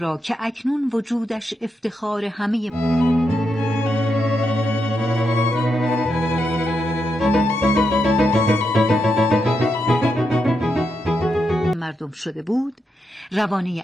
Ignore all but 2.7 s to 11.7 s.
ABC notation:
X:1
M:2/4
L:1/16
Q:1/4=107
K:E
V:1 name="Violin"
e2 b2 a2 g2 | f2 e2 f4 | f2 c'2 b2 a2 | g2 f2 g4 |
a2 c'2 b2 a2 | c'2 b2 a4 | e2 b2 g2 f2 | e4 z4 |]
V:2 name="Violin"
G4 A4 | c8- | c4 B4- | B8 |
c B z c B c c B | c B z c B c c B | G F z G E F F E | G F z G F G G F |]
V:3 name="Viola"
B,4 C4- | C8 | E4 D4 | E8 |
E D z E D E E D | E D z E D E E D | E D z E C D D C | E D z E G2 F2 |]
V:4 name="Cello" clef=bass
E,,4 A,,4- | A,,8 | ^A,,4 B,,4 | E,,8 |
C,, C,, z C,, C,, C,, C,, C,, | A,, A,, z A,, A,, A,, A,, A,, | B,, B,, z B,, B,, B,, B,, B,, | E,, E,, z E,, E,, E,, E,, E,, |]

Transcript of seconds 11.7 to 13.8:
مردم شده بود روانه